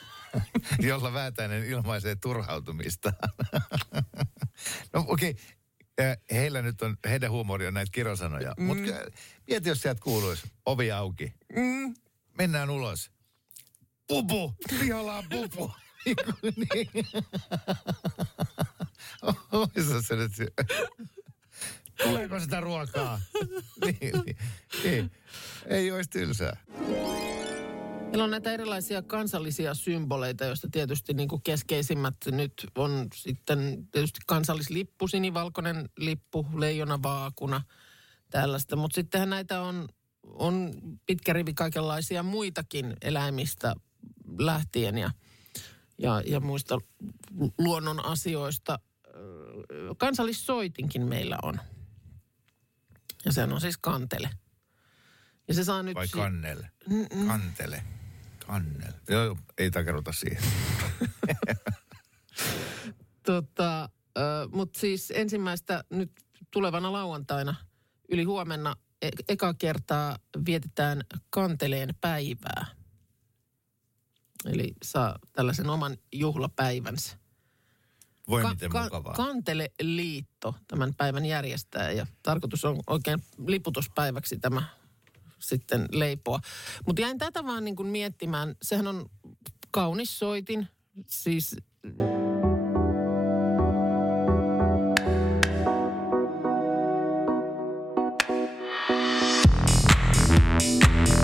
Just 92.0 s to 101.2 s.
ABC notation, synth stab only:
X:1
M:4/4
L:1/16
Q:"Swing 16ths" 1/4=130
K:Em
V:1 name="Synth stab"
z3 [E,,G,DF] z2 [E,,G,DF] z6 [E,,G,DF] z2 | z3 [E,,G,DF] z2 [E,,G,DF] z3 [E,,G,DF]4- [E,,G,DF] [B,^DF]- | [B,^DF] z2 [B,DF] z2 [B,DF] z6 [B,DF] z2 | z3 [B,^DF] z2 [B,DF] z4 [B,DF]3 [B,DF]2 |
z16 |]